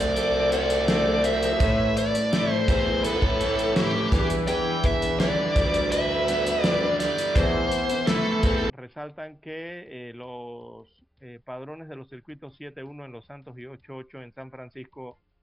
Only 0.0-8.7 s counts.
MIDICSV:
0, 0, Header, 1, 6, 480
1, 0, Start_track
1, 0, Tempo, 719424
1, 1071, Time_signature, 4, 2, 24, 8
1, 5805, End_track
2, 0, Start_track
2, 0, Title_t, "Lead electric guitar"
2, 0, Program_c, 0, 29
2, 0, Note_on_c, 0, 74, 86
2, 325, Note_off_c, 0, 74, 0
2, 354, Note_on_c, 0, 74, 83
2, 805, Note_off_c, 0, 74, 0
2, 836, Note_on_c, 0, 76, 87
2, 1319, Note_off_c, 0, 76, 0
2, 1321, Note_on_c, 0, 74, 82
2, 1682, Note_off_c, 0, 74, 0
2, 1682, Note_on_c, 0, 72, 82
2, 1792, Note_off_c, 0, 72, 0
2, 1792, Note_on_c, 0, 72, 85
2, 2030, Note_off_c, 0, 72, 0
2, 2033, Note_on_c, 0, 69, 74
2, 2485, Note_off_c, 0, 69, 0
2, 2515, Note_on_c, 0, 67, 77
2, 2847, Note_off_c, 0, 67, 0
2, 2990, Note_on_c, 0, 79, 91
2, 3235, Note_on_c, 0, 76, 76
2, 3237, Note_off_c, 0, 79, 0
2, 3467, Note_off_c, 0, 76, 0
2, 3469, Note_on_c, 0, 74, 78
2, 3946, Note_off_c, 0, 74, 0
2, 3948, Note_on_c, 0, 76, 78
2, 4429, Note_off_c, 0, 76, 0
2, 4429, Note_on_c, 0, 74, 78
2, 4643, Note_off_c, 0, 74, 0
2, 4669, Note_on_c, 0, 74, 84
2, 4906, Note_on_c, 0, 72, 76
2, 4917, Note_off_c, 0, 74, 0
2, 5385, Note_off_c, 0, 72, 0
2, 5388, Note_on_c, 0, 69, 75
2, 5805, Note_off_c, 0, 69, 0
2, 5805, End_track
3, 0, Start_track
3, 0, Title_t, "Twelve-string acoustic guitar"
3, 0, Program_c, 1, 25
3, 0, Note_on_c, 1, 66, 36
3, 0, Note_on_c, 1, 69, 38
3, 1, Note_on_c, 1, 60, 32
3, 215, Note_off_c, 1, 69, 0
3, 223, Note_on_c, 1, 69, 47
3, 224, Note_off_c, 1, 66, 0
3, 232, Note_on_c, 1, 66, 42
3, 236, Note_off_c, 1, 60, 0
3, 244, Note_on_c, 1, 60, 37
3, 346, Note_on_c, 1, 57, 47
3, 347, Note_off_c, 1, 69, 0
3, 349, Note_off_c, 1, 60, 0
3, 351, Note_off_c, 1, 66, 0
3, 357, Note_on_c, 1, 60, 46
3, 364, Note_on_c, 1, 66, 56
3, 368, Note_on_c, 1, 69, 51
3, 585, Note_off_c, 1, 57, 0
3, 588, Note_off_c, 1, 60, 0
3, 588, Note_on_c, 1, 50, 69
3, 593, Note_off_c, 1, 66, 0
3, 593, Note_on_c, 1, 57, 67
3, 596, Note_off_c, 1, 69, 0
3, 596, Note_on_c, 1, 60, 72
3, 601, Note_on_c, 1, 66, 73
3, 604, Note_on_c, 1, 69, 75
3, 694, Note_off_c, 1, 69, 0
3, 702, Note_on_c, 1, 69, 41
3, 705, Note_off_c, 1, 66, 0
3, 710, Note_off_c, 1, 50, 0
3, 712, Note_off_c, 1, 57, 0
3, 713, Note_on_c, 1, 66, 42
3, 714, Note_off_c, 1, 60, 0
3, 724, Note_on_c, 1, 60, 38
3, 937, Note_off_c, 1, 69, 0
3, 945, Note_on_c, 1, 69, 44
3, 952, Note_off_c, 1, 66, 0
3, 957, Note_off_c, 1, 60, 0
3, 961, Note_on_c, 1, 66, 44
3, 971, Note_on_c, 1, 60, 36
3, 1068, Note_off_c, 1, 69, 0
3, 1071, Note_on_c, 1, 45, 63
3, 1072, Note_off_c, 1, 60, 0
3, 1073, Note_on_c, 1, 52, 73
3, 1075, Note_on_c, 1, 57, 68
3, 1076, Note_off_c, 1, 66, 0
3, 1080, Note_on_c, 1, 60, 75
3, 1083, Note_on_c, 1, 64, 68
3, 1088, Note_on_c, 1, 71, 76
3, 1426, Note_off_c, 1, 71, 0
3, 1430, Note_off_c, 1, 45, 0
3, 1431, Note_off_c, 1, 52, 0
3, 1433, Note_off_c, 1, 57, 0
3, 1434, Note_off_c, 1, 64, 0
3, 1434, Note_on_c, 1, 71, 44
3, 1435, Note_off_c, 1, 60, 0
3, 1442, Note_on_c, 1, 64, 39
3, 1451, Note_on_c, 1, 60, 40
3, 1456, Note_on_c, 1, 57, 36
3, 1552, Note_off_c, 1, 71, 0
3, 1554, Note_off_c, 1, 57, 0
3, 1554, Note_on_c, 1, 45, 65
3, 1556, Note_off_c, 1, 64, 0
3, 1557, Note_off_c, 1, 60, 0
3, 1559, Note_on_c, 1, 52, 66
3, 1562, Note_on_c, 1, 57, 71
3, 1565, Note_on_c, 1, 60, 68
3, 1566, Note_on_c, 1, 64, 69
3, 1572, Note_on_c, 1, 71, 71
3, 1781, Note_off_c, 1, 57, 0
3, 1789, Note_on_c, 1, 57, 53
3, 1792, Note_off_c, 1, 45, 0
3, 1793, Note_off_c, 1, 60, 0
3, 1795, Note_off_c, 1, 52, 0
3, 1798, Note_off_c, 1, 64, 0
3, 1801, Note_off_c, 1, 71, 0
3, 1801, Note_on_c, 1, 60, 57
3, 1806, Note_on_c, 1, 64, 55
3, 1811, Note_on_c, 1, 71, 57
3, 1908, Note_off_c, 1, 71, 0
3, 1910, Note_off_c, 1, 57, 0
3, 1915, Note_off_c, 1, 64, 0
3, 1916, Note_off_c, 1, 60, 0
3, 1916, Note_on_c, 1, 71, 43
3, 1923, Note_on_c, 1, 64, 38
3, 1930, Note_on_c, 1, 60, 36
3, 1937, Note_on_c, 1, 57, 34
3, 2146, Note_off_c, 1, 71, 0
3, 2154, Note_on_c, 1, 71, 42
3, 2157, Note_off_c, 1, 64, 0
3, 2160, Note_off_c, 1, 60, 0
3, 2163, Note_on_c, 1, 64, 40
3, 2164, Note_off_c, 1, 57, 0
3, 2172, Note_on_c, 1, 60, 42
3, 2178, Note_on_c, 1, 57, 38
3, 2262, Note_off_c, 1, 57, 0
3, 2270, Note_on_c, 1, 57, 51
3, 2272, Note_off_c, 1, 60, 0
3, 2272, Note_off_c, 1, 71, 0
3, 2277, Note_off_c, 1, 64, 0
3, 2280, Note_on_c, 1, 60, 54
3, 2286, Note_on_c, 1, 64, 54
3, 2295, Note_on_c, 1, 71, 57
3, 2510, Note_off_c, 1, 57, 0
3, 2514, Note_on_c, 1, 45, 72
3, 2515, Note_off_c, 1, 60, 0
3, 2518, Note_off_c, 1, 64, 0
3, 2520, Note_on_c, 1, 52, 79
3, 2521, Note_on_c, 1, 57, 71
3, 2522, Note_off_c, 1, 71, 0
3, 2523, Note_on_c, 1, 60, 71
3, 2527, Note_on_c, 1, 64, 80
3, 2530, Note_on_c, 1, 71, 88
3, 2632, Note_off_c, 1, 45, 0
3, 2633, Note_off_c, 1, 71, 0
3, 2635, Note_off_c, 1, 52, 0
3, 2635, Note_off_c, 1, 57, 0
3, 2636, Note_off_c, 1, 60, 0
3, 2638, Note_off_c, 1, 64, 0
3, 2641, Note_on_c, 1, 71, 44
3, 2650, Note_on_c, 1, 64, 43
3, 2655, Note_on_c, 1, 60, 41
3, 2660, Note_on_c, 1, 57, 38
3, 2755, Note_off_c, 1, 71, 0
3, 2760, Note_off_c, 1, 64, 0
3, 2761, Note_on_c, 1, 52, 65
3, 2762, Note_off_c, 1, 57, 0
3, 2762, Note_off_c, 1, 60, 0
3, 2765, Note_on_c, 1, 55, 64
3, 2767, Note_on_c, 1, 62, 70
3, 2771, Note_on_c, 1, 64, 69
3, 2776, Note_on_c, 1, 71, 77
3, 3350, Note_off_c, 1, 71, 0
3, 3353, Note_on_c, 1, 71, 48
3, 3357, Note_off_c, 1, 55, 0
3, 3358, Note_off_c, 1, 62, 0
3, 3362, Note_off_c, 1, 64, 0
3, 3365, Note_on_c, 1, 64, 39
3, 3374, Note_on_c, 1, 62, 38
3, 3394, Note_off_c, 1, 52, 0
3, 3471, Note_off_c, 1, 71, 0
3, 3473, Note_on_c, 1, 52, 68
3, 3474, Note_off_c, 1, 62, 0
3, 3478, Note_off_c, 1, 64, 0
3, 3479, Note_on_c, 1, 55, 65
3, 3482, Note_on_c, 1, 62, 64
3, 3486, Note_on_c, 1, 64, 71
3, 3490, Note_on_c, 1, 71, 73
3, 3701, Note_off_c, 1, 55, 0
3, 3709, Note_on_c, 1, 55, 48
3, 3712, Note_off_c, 1, 52, 0
3, 3713, Note_off_c, 1, 62, 0
3, 3718, Note_off_c, 1, 64, 0
3, 3720, Note_off_c, 1, 71, 0
3, 3721, Note_on_c, 1, 62, 58
3, 3726, Note_on_c, 1, 64, 56
3, 3734, Note_on_c, 1, 71, 56
3, 4063, Note_off_c, 1, 71, 0
3, 4069, Note_off_c, 1, 55, 0
3, 4071, Note_on_c, 1, 71, 44
3, 4075, Note_off_c, 1, 64, 0
3, 4076, Note_off_c, 1, 62, 0
3, 4083, Note_on_c, 1, 64, 38
3, 4094, Note_on_c, 1, 62, 35
3, 4190, Note_off_c, 1, 71, 0
3, 4191, Note_off_c, 1, 62, 0
3, 4192, Note_on_c, 1, 55, 50
3, 4197, Note_off_c, 1, 64, 0
3, 4199, Note_on_c, 1, 62, 50
3, 4206, Note_on_c, 1, 64, 55
3, 4215, Note_on_c, 1, 71, 51
3, 4428, Note_off_c, 1, 55, 0
3, 4430, Note_off_c, 1, 62, 0
3, 4432, Note_on_c, 1, 52, 76
3, 4433, Note_off_c, 1, 64, 0
3, 4436, Note_on_c, 1, 55, 72
3, 4437, Note_off_c, 1, 71, 0
3, 4438, Note_on_c, 1, 62, 69
3, 4441, Note_on_c, 1, 64, 71
3, 4445, Note_on_c, 1, 71, 81
3, 4532, Note_off_c, 1, 71, 0
3, 4540, Note_on_c, 1, 71, 44
3, 4547, Note_off_c, 1, 64, 0
3, 4551, Note_off_c, 1, 52, 0
3, 4553, Note_off_c, 1, 55, 0
3, 4554, Note_off_c, 1, 62, 0
3, 4555, Note_on_c, 1, 64, 37
3, 4561, Note_on_c, 1, 62, 38
3, 4772, Note_off_c, 1, 71, 0
3, 4780, Note_on_c, 1, 71, 43
3, 4784, Note_off_c, 1, 64, 0
3, 4793, Note_on_c, 1, 64, 43
3, 4796, Note_off_c, 1, 62, 0
3, 4802, Note_on_c, 1, 62, 37
3, 4904, Note_on_c, 1, 52, 61
3, 4905, Note_off_c, 1, 71, 0
3, 4906, Note_off_c, 1, 62, 0
3, 4906, Note_off_c, 1, 64, 0
3, 4907, Note_on_c, 1, 57, 68
3, 4909, Note_on_c, 1, 60, 67
3, 4914, Note_on_c, 1, 64, 71
3, 5266, Note_on_c, 1, 71, 45
3, 5267, Note_off_c, 1, 52, 0
3, 5269, Note_off_c, 1, 57, 0
3, 5269, Note_off_c, 1, 60, 0
3, 5269, Note_off_c, 1, 64, 0
3, 5277, Note_on_c, 1, 64, 40
3, 5288, Note_on_c, 1, 60, 38
3, 5388, Note_off_c, 1, 60, 0
3, 5388, Note_off_c, 1, 71, 0
3, 5389, Note_off_c, 1, 64, 0
3, 5389, Note_on_c, 1, 52, 61
3, 5391, Note_on_c, 1, 57, 64
3, 5396, Note_on_c, 1, 60, 64
3, 5397, Note_on_c, 1, 64, 71
3, 5401, Note_on_c, 1, 71, 78
3, 5621, Note_off_c, 1, 57, 0
3, 5629, Note_off_c, 1, 52, 0
3, 5629, Note_off_c, 1, 60, 0
3, 5629, Note_on_c, 1, 57, 54
3, 5634, Note_off_c, 1, 64, 0
3, 5636, Note_off_c, 1, 71, 0
3, 5637, Note_on_c, 1, 60, 51
3, 5644, Note_on_c, 1, 64, 62
3, 5652, Note_on_c, 1, 71, 51
3, 5737, Note_off_c, 1, 71, 0
3, 5745, Note_on_c, 1, 71, 38
3, 5749, Note_off_c, 1, 57, 0
3, 5751, Note_off_c, 1, 64, 0
3, 5754, Note_off_c, 1, 60, 0
3, 5759, Note_on_c, 1, 64, 40
3, 5768, Note_on_c, 1, 60, 35
3, 5805, Note_off_c, 1, 60, 0
3, 5805, Note_off_c, 1, 64, 0
3, 5805, Note_off_c, 1, 71, 0
3, 5805, End_track
4, 0, Start_track
4, 0, Title_t, "Overdriven electric guitar"
4, 0, Program_c, 2, 29
4, 0, Note_on_c, 2, 50, 56
4, 0, Note_on_c, 2, 57, 60
4, 0, Note_on_c, 2, 60, 57
4, 106, Note_on_c, 2, 69, 67
4, 348, Note_on_c, 2, 66, 57
4, 350, Note_off_c, 2, 50, 0
4, 581, Note_off_c, 2, 57, 0
4, 589, Note_on_c, 2, 57, 58
4, 814, Note_off_c, 2, 60, 0
4, 822, Note_on_c, 2, 60, 64
4, 1064, Note_on_c, 2, 45, 56
4, 1066, Note_off_c, 2, 60, 0
4, 1068, Note_off_c, 2, 69, 0
4, 1069, Note_off_c, 2, 66, 0
4, 1070, Note_off_c, 2, 57, 0
4, 1551, Note_on_c, 2, 57, 59
4, 1788, Note_on_c, 2, 60, 62
4, 2033, Note_on_c, 2, 71, 66
4, 2267, Note_off_c, 2, 45, 0
4, 2271, Note_on_c, 2, 64, 60
4, 2505, Note_off_c, 2, 57, 0
4, 2513, Note_on_c, 2, 57, 63
4, 2749, Note_off_c, 2, 60, 0
4, 2751, Note_off_c, 2, 57, 0
4, 2762, Note_on_c, 2, 52, 64
4, 2994, Note_off_c, 2, 52, 0
4, 2997, Note_on_c, 2, 52, 62
4, 3471, Note_on_c, 2, 50, 66
4, 3491, Note_off_c, 2, 64, 0
4, 3714, Note_on_c, 2, 55, 56
4, 3946, Note_off_c, 2, 71, 0
4, 3949, Note_on_c, 2, 71, 66
4, 4184, Note_on_c, 2, 59, 55
4, 4193, Note_off_c, 2, 52, 0
4, 4421, Note_off_c, 2, 50, 0
4, 4429, Note_on_c, 2, 50, 67
4, 4659, Note_off_c, 2, 55, 0
4, 4667, Note_on_c, 2, 55, 59
4, 4904, Note_on_c, 2, 40, 60
4, 4907, Note_off_c, 2, 59, 0
4, 4909, Note_off_c, 2, 55, 0
4, 4910, Note_off_c, 2, 50, 0
4, 4910, Note_off_c, 2, 71, 0
4, 5385, Note_on_c, 2, 57, 59
4, 5629, Note_on_c, 2, 60, 57
4, 5805, Note_off_c, 2, 40, 0
4, 5805, Note_off_c, 2, 57, 0
4, 5805, Note_off_c, 2, 60, 0
4, 5805, End_track
5, 0, Start_track
5, 0, Title_t, "Bassoon"
5, 0, Program_c, 3, 70
5, 0, Note_on_c, 3, 36, 76
5, 1070, Note_on_c, 3, 45, 89
5, 1080, Note_off_c, 3, 36, 0
5, 1253, Note_off_c, 3, 45, 0
5, 1790, Note_on_c, 3, 40, 71
5, 2149, Note_on_c, 3, 45, 75
5, 2159, Note_off_c, 3, 40, 0
5, 2607, Note_off_c, 3, 45, 0
5, 2749, Note_on_c, 3, 40, 68
5, 2932, Note_off_c, 3, 40, 0
5, 2991, Note_on_c, 3, 40, 86
5, 3173, Note_off_c, 3, 40, 0
5, 3229, Note_on_c, 3, 40, 82
5, 3595, Note_off_c, 3, 40, 0
5, 3709, Note_on_c, 3, 38, 67
5, 4728, Note_off_c, 3, 38, 0
5, 4909, Note_on_c, 3, 40, 93
5, 5093, Note_off_c, 3, 40, 0
5, 5627, Note_on_c, 3, 40, 59
5, 5805, Note_off_c, 3, 40, 0
5, 5805, End_track
6, 0, Start_track
6, 0, Title_t, "Drums"
6, 109, Note_on_c, 9, 42, 54
6, 176, Note_off_c, 9, 42, 0
6, 347, Note_on_c, 9, 42, 51
6, 414, Note_off_c, 9, 42, 0
6, 467, Note_on_c, 9, 42, 50
6, 534, Note_off_c, 9, 42, 0
6, 588, Note_on_c, 9, 42, 54
6, 589, Note_on_c, 9, 38, 88
6, 655, Note_off_c, 9, 42, 0
6, 656, Note_off_c, 9, 38, 0
6, 827, Note_on_c, 9, 42, 62
6, 894, Note_off_c, 9, 42, 0
6, 952, Note_on_c, 9, 42, 55
6, 1018, Note_off_c, 9, 42, 0
6, 1069, Note_on_c, 9, 42, 61
6, 1070, Note_on_c, 9, 36, 92
6, 1136, Note_off_c, 9, 36, 0
6, 1136, Note_off_c, 9, 42, 0
6, 1313, Note_on_c, 9, 42, 53
6, 1380, Note_off_c, 9, 42, 0
6, 1434, Note_on_c, 9, 42, 57
6, 1501, Note_off_c, 9, 42, 0
6, 1553, Note_on_c, 9, 42, 49
6, 1555, Note_on_c, 9, 38, 81
6, 1620, Note_off_c, 9, 42, 0
6, 1621, Note_off_c, 9, 38, 0
6, 1789, Note_on_c, 9, 36, 81
6, 1790, Note_on_c, 9, 42, 56
6, 1856, Note_off_c, 9, 36, 0
6, 1857, Note_off_c, 9, 42, 0
6, 2031, Note_on_c, 9, 42, 52
6, 2098, Note_off_c, 9, 42, 0
6, 2150, Note_on_c, 9, 36, 68
6, 2217, Note_off_c, 9, 36, 0
6, 2273, Note_on_c, 9, 42, 53
6, 2339, Note_off_c, 9, 42, 0
6, 2394, Note_on_c, 9, 42, 47
6, 2461, Note_off_c, 9, 42, 0
6, 2509, Note_on_c, 9, 42, 44
6, 2510, Note_on_c, 9, 38, 91
6, 2576, Note_off_c, 9, 42, 0
6, 2577, Note_off_c, 9, 38, 0
6, 2749, Note_on_c, 9, 36, 94
6, 2753, Note_on_c, 9, 42, 55
6, 2816, Note_off_c, 9, 36, 0
6, 2820, Note_off_c, 9, 42, 0
6, 2869, Note_on_c, 9, 42, 49
6, 2936, Note_off_c, 9, 42, 0
6, 2986, Note_on_c, 9, 42, 53
6, 3053, Note_off_c, 9, 42, 0
6, 3227, Note_on_c, 9, 42, 50
6, 3229, Note_on_c, 9, 36, 68
6, 3293, Note_off_c, 9, 42, 0
6, 3295, Note_off_c, 9, 36, 0
6, 3351, Note_on_c, 9, 42, 52
6, 3418, Note_off_c, 9, 42, 0
6, 3468, Note_on_c, 9, 42, 51
6, 3469, Note_on_c, 9, 38, 96
6, 3535, Note_off_c, 9, 42, 0
6, 3536, Note_off_c, 9, 38, 0
6, 3709, Note_on_c, 9, 36, 72
6, 3709, Note_on_c, 9, 42, 53
6, 3775, Note_off_c, 9, 42, 0
6, 3776, Note_off_c, 9, 36, 0
6, 3830, Note_on_c, 9, 42, 55
6, 3896, Note_off_c, 9, 42, 0
6, 3949, Note_on_c, 9, 42, 57
6, 4016, Note_off_c, 9, 42, 0
6, 4191, Note_on_c, 9, 42, 55
6, 4258, Note_off_c, 9, 42, 0
6, 4313, Note_on_c, 9, 42, 55
6, 4380, Note_off_c, 9, 42, 0
6, 4428, Note_on_c, 9, 42, 49
6, 4430, Note_on_c, 9, 38, 90
6, 4495, Note_off_c, 9, 42, 0
6, 4497, Note_off_c, 9, 38, 0
6, 4671, Note_on_c, 9, 42, 60
6, 4673, Note_on_c, 9, 38, 30
6, 4738, Note_off_c, 9, 42, 0
6, 4739, Note_off_c, 9, 38, 0
6, 4793, Note_on_c, 9, 42, 59
6, 4859, Note_off_c, 9, 42, 0
6, 4909, Note_on_c, 9, 36, 106
6, 4911, Note_on_c, 9, 42, 58
6, 4976, Note_off_c, 9, 36, 0
6, 4977, Note_off_c, 9, 42, 0
6, 5148, Note_on_c, 9, 42, 49
6, 5214, Note_off_c, 9, 42, 0
6, 5267, Note_on_c, 9, 42, 51
6, 5334, Note_off_c, 9, 42, 0
6, 5386, Note_on_c, 9, 42, 52
6, 5387, Note_on_c, 9, 38, 87
6, 5453, Note_off_c, 9, 42, 0
6, 5454, Note_off_c, 9, 38, 0
6, 5625, Note_on_c, 9, 42, 55
6, 5627, Note_on_c, 9, 36, 76
6, 5691, Note_off_c, 9, 42, 0
6, 5694, Note_off_c, 9, 36, 0
6, 5805, End_track
0, 0, End_of_file